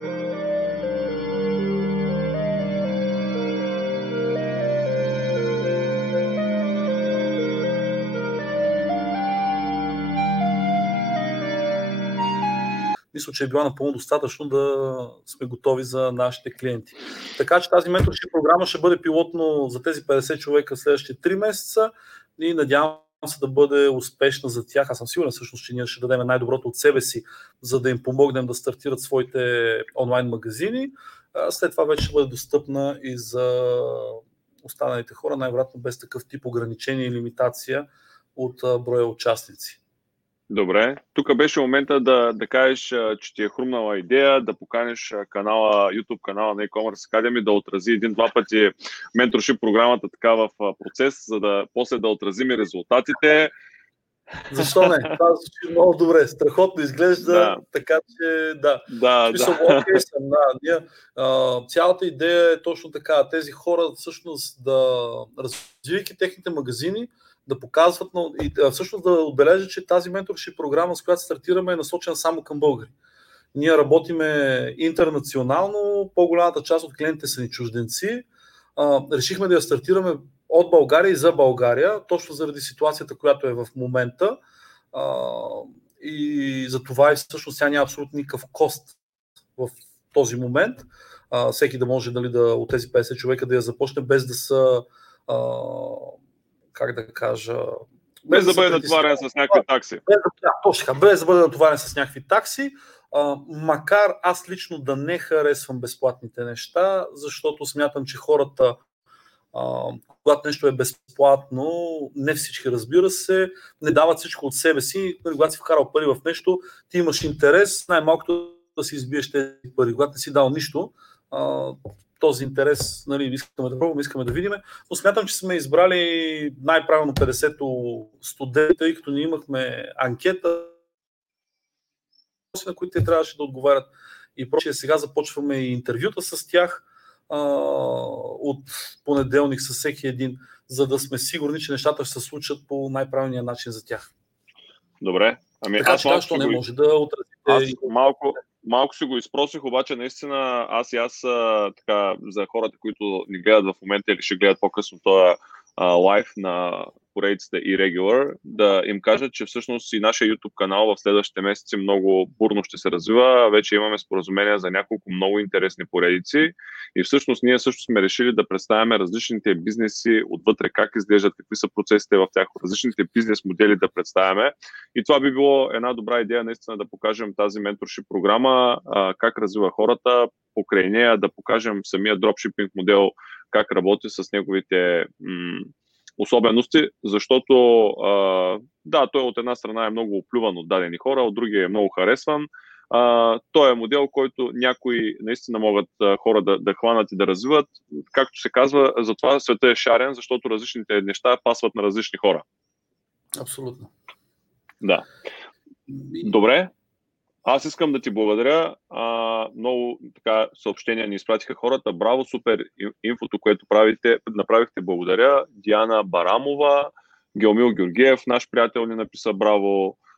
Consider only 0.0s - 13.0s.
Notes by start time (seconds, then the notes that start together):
0.07 C2 D#3 G3 D4 C5
0.32 D5
0.83 C5
1.08 A#4
1.58 G4
1.84 A#4
2.09 C3 G3 A#3 D#4 C5
2.34 D#5
2.59 D5
2.85 C5
3.35 A#4
3.60 C5
4.10 G#3 D4 F4 A#4
4.36 D#5
4.61 D5
4.86 C5
5.36 A#4
5.62 C5
6.12 F3 D#4 C5
6.37 D#5
6.62 D5
6.88 C5
7.38 A#4
7.63 C5
8.14 C2 D#3 G3 D4 A#4
8.39 D5
8.89 F5
9.14 G5
10.15 C3 A#3 D#4 G5
10.41 F5
11.16 D#5
11.41 D5
12.17 G#3 D4 F4 A#5
12.42 G#5